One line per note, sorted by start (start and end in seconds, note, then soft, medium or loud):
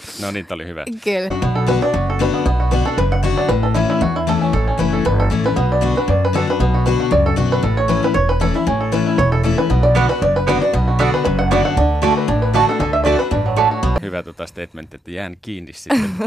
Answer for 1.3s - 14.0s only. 1.30 1.40 F#2 loud
1.30 1.42 D4 soft
1.30 1.41 F#4 medium
1.30 1.42 F#4 medium
1.42 1.76 B1 medium
1.42 1.92 B2 medium
1.42 1.79 B3 medium
1.55 1.67 A4 medium
1.66 1.81 D3 medium
1.66 1.81 B3 medium
1.66 1.82 D4 loud
1.66 1.80 F#4 loud
1.66 1.83 B4 medium
1.81 1.94 D4 soft
1.81 1.93 F#4 medium
1.81 2.06 D5 loud
1.94 2.28 F#1 medium
1.94 2.43 F#2 medium
1.94 2.31 F#4 medium
2.10 2.20 A4 medium
2.19 2.44 D3 medium
2.19 2.45 B3 medium
2.19 2.45 D4 loud
2.19 2.45 F#4 medium
2.19 2.45 B4 medium
2.34 2.44 B3 medium
2.46 2.80 B1 medium
2.46 2.95 B2 medium
2.46 2.83 B3 medium
2.60 2.95 F#4 medium
2.71 2.85 D3 medium
2.71 2.85 B3 medium
2.71 2.86 D4 loud
2.71 2.84 F#4 loud
2.71 2.97 B4 medium
2.85 2.98 D4 medium
2.85 2.97 F#4 medium
2.85 2.98 A4 medium
2.97 3.32 F#1 medium
2.97 3.47 F#2 medium
2.97 3.11 B4 loud
3.12 3.23 F#5 loud
3.23 3.48 D3 medium
3.23 3.48 B3 medium
3.23 3.49 D4 loud
3.23 3.49 F#4 medium
3.23 3.49 F#4 loud
3.37 3.50 D5 medium
3.48 3.83 A1 medium
3.48 3.99 A2 medium
3.48 3.63 B4 loud
3.63 3.74 A4 medium
3.74 4.00 E3 medium
3.74 4.00 A3 loud
3.74 4.00 C#4 medium
3.74 3.88 E4 medium
3.74 4.01 E4 loud
3.90 4.02 E4 medium
4.01 4.50 E2 medium
4.01 4.35 E2 loud
4.01 4.15 F#4 medium
4.16 4.28 E4 medium
4.27 4.52 E3 medium
4.27 4.52 A3 loud
4.27 4.52 C#4 medium
4.27 4.53 E4 medium
4.27 4.41 A4 medium
4.41 4.66 C#4 medium
4.53 4.70 A1 medium
4.53 4.90 A4 medium
4.67 5.03 C#4 medium
4.78 5.01 F#1 medium
4.78 5.03 E3 medium
4.78 5.03 A3 medium
4.78 5.04 C#4 medium
4.78 5.04 E4 medium
4.78 5.05 B4 medium
4.93 5.18 A4 medium
5.05 5.27 G1 medium
5.05 5.54 E2 medium
5.05 5.18 B4 medium
5.20 5.30 A4 medium
5.30 5.53 A1 medium
5.30 5.44 E3 medium
5.30 5.44 A3 medium
5.30 5.45 C#4 medium
5.30 5.43 E4 medium
5.30 5.57 A4 medium
5.44 5.57 C#4 soft
5.44 5.56 E4 medium
5.44 5.72 B4 medium
5.56 5.91 B1 medium
5.56 6.06 B2 medium
5.56 5.93 B3 medium
5.72 5.98 D5 medium
5.81 5.95 D3 medium
5.81 5.96 B3 medium
5.81 5.96 D4 medium
5.81 6.19 F#4 medium
5.81 5.94 F#4 loud
5.96 6.08 D4 soft
5.96 6.07 F#4 medium
5.96 6.09 B4 medium
6.08 6.57 F#2 medium
6.08 6.42 F#2 medium
6.08 6.23 D5 medium
6.25 6.36 B4 medium
6.33 6.47 D3 medium
6.33 6.48 B3 medium
6.33 6.48 D4 loud
6.33 6.46 F#4 loud
6.33 6.48 A4 medium
6.47 6.60 D4 soft
6.47 6.59 F#4 medium
6.47 6.60 B4 medium
6.60 6.94 B1 medium
6.60 7.09 B2 medium
6.60 6.97 B3 medium
6.74 6.99 F#4 medium
6.86 7.10 D3 medium
6.86 7.11 B3 medium
6.86 7.11 D4 medium
6.86 7.11 F#4 loud
6.86 7.23 B4 medium
7.00 7.35 F#4 medium
7.11 7.34 C#2 medium
7.11 7.61 F#2 medium
7.11 7.26 D5 loud
7.26 7.37 A4 loud
7.36 7.59 B1 medium
7.36 7.61 D3 medium
7.36 7.62 B3 medium
7.36 7.62 D4 loud
7.36 7.63 F#4 medium
7.36 7.62 F#4 loud
7.52 7.76 B4 loud
7.63 7.97 A1 medium
7.63 8.12 A2 medium
7.63 8.00 A4 medium
7.77 8.01 C#5 medium
7.88 8.02 E3 medium
7.88 8.03 A3 medium
7.88 8.03 C#4 loud
7.88 8.01 E4 medium
7.88 8.03 B4 medium
8.03 8.15 C#4 soft
8.03 8.14 E4 medium
8.03 8.16 B4 loud
8.14 8.49 E1 medium
8.14 8.64 E2 medium
8.14 8.28 C#5 loud
8.29 8.41 B4 medium
8.40 8.54 E3 medium
8.40 8.54 A3 medium
8.40 8.54 C#4 loud
8.40 8.53 E4 medium
8.40 8.55 A4 medium
8.54 8.67 C#4 soft
8.54 8.66 E4 medium
8.67 9.01 A1 loud
8.67 9.16 A2 medium
8.67 9.04 C#4 medium
8.81 9.16 A4 medium
8.92 9.17 E3 medium
8.92 9.17 A3 loud
8.92 9.18 C#4 loud
8.92 9.18 E4 loud
8.92 9.30 B4 medium
9.07 9.42 E4 medium
9.18 9.52 E1 medium
9.18 9.68 E2 medium
9.18 9.31 C#5 loud
9.32 9.43 A4 medium
9.44 9.57 E3 medium
9.44 9.58 A3 medium
9.44 9.58 C#4 medium
9.44 9.57 E4 loud
9.44 9.70 A4 medium
9.58 9.71 C#4 soft
9.58 9.70 E4 medium
9.58 9.85 B4 loud
9.70 10.04 B1 medium
9.70 10.19 B2 medium
9.70 10.07 B3 medium
9.83 10.10 D5 medium
9.95 10.09 D3 medium
9.95 10.05 B3 loud
9.95 10.09 B3 medium
9.95 10.10 D4 loud
9.95 10.05 F#4 medium
9.95 10.08 F#4 loud
9.95 10.08 B4 medium
9.95 10.06 D5 loud
9.95 10.06 F#5 loud
10.09 10.22 D4 medium
10.09 10.21 F#4 medium
10.09 10.22 B4 loud
10.22 10.56 F#1 medium
10.22 10.71 F#2 medium
10.22 10.36 D5 medium
10.36 10.47 B4 medium
10.47 10.61 D3 medium
10.47 10.57 B3 medium
10.47 10.61 B3 loud
10.47 10.62 D4 medium
10.47 10.57 F#4 medium
10.47 10.61 F#4 loud
10.47 10.61 B4 medium
10.47 10.57 D5 loud
10.47 10.58 F#5 loud
10.61 10.74 D4 soft
10.61 10.73 F#4 medium
10.61 10.73 D5 medium
10.73 11.08 B1 medium
10.73 11.23 B2 medium
10.73 11.11 B3 medium
10.88 12.02 F#4 medium
10.99 11.24 D3 medium
10.99 11.09 B3 medium
10.99 11.24 B3 medium
10.99 11.24 D4 medium
10.99 11.09 F#4 medium
10.99 11.25 F#4 loud
10.99 11.13 A4 medium
10.99 11.09 D5 medium
10.99 11.10 F#5 loud
11.14 11.23 B4 medium
11.24 11.60 F#1 medium
11.24 11.75 F#2 loud
11.24 11.38 B4 loud
11.39 11.50 F#5 loud
11.51 11.76 D3 loud
11.51 11.61 B3 medium
11.51 11.76 B3 loud
11.51 11.76 D4 loud
11.51 11.61 F#4 loud
11.51 11.76 F#4 loud
11.51 11.61 D5 loud
11.51 11.65 D5 loud
11.51 11.61 F#5 medium
11.65 12.00 F#5 loud
11.77 12.11 D2 medium
11.77 12.01 D3 medium
11.77 12.28 D4 medium
12.02 12.27 D3 medium
12.02 12.12 A3 loud
12.02 12.27 A3 medium
12.02 12.27 D4 loud
12.02 12.12 F#4 loud
12.02 12.56 F#4 medium
12.02 12.28 F#4 loud
12.02 12.13 D5 medium
12.02 12.13 A5 loud
12.17 12.41 B4 medium
12.28 12.62 A1 loud
12.28 12.78 A2 medium
12.28 12.96 D4 medium
12.42 12.78 B4 medium
12.53 12.67 D3 medium
12.53 12.64 A3 medium
12.53 12.68 A3 medium
12.53 12.68 D4 medium
12.53 12.64 F#4 medium
12.53 12.67 F#4 loud
12.53 12.69 F#4 medium
12.53 12.65 D5 medium
12.53 12.65 A5 loud
12.69 12.81 D4 medium
12.69 12.80 F#4 medium
12.69 12.79 A4 medium
12.80 13.14 D2 loud
12.80 13.04 D3 medium
12.80 12.93 A4 loud
12.93 13.03 E5 medium
13.04 13.19 D3 medium
13.04 13.15 A3 medium
13.04 13.19 A3 loud
13.04 13.20 D4 medium
13.04 13.16 F#4 medium
13.04 13.18 F#4 medium
13.04 13.19 D5 medium
13.04 13.16 D5 loud
13.04 13.16 A5 loud
13.19 13.32 D4 soft
13.19 13.31 F#4 medium
13.19 13.54 B4 medium
13.31 13.65 A1 medium
13.31 13.56 G2 medium
13.31 13.82 D4 medium
13.46 13.98 F#3 medium
13.56 13.82 A2 medium
13.56 13.67 A3 medium
13.56 13.71 F#4 medium
13.56 13.67 F#4 medium
13.56 13.68 D5 loud
13.56 13.68 A5 medium
13.71 13.98 F#4 medium
13.83 13.98 B1 medium
13.83 13.98 B2 medium
13.83 13.98 B3 medium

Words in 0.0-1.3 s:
No niin, oli hyvä, Kyllä.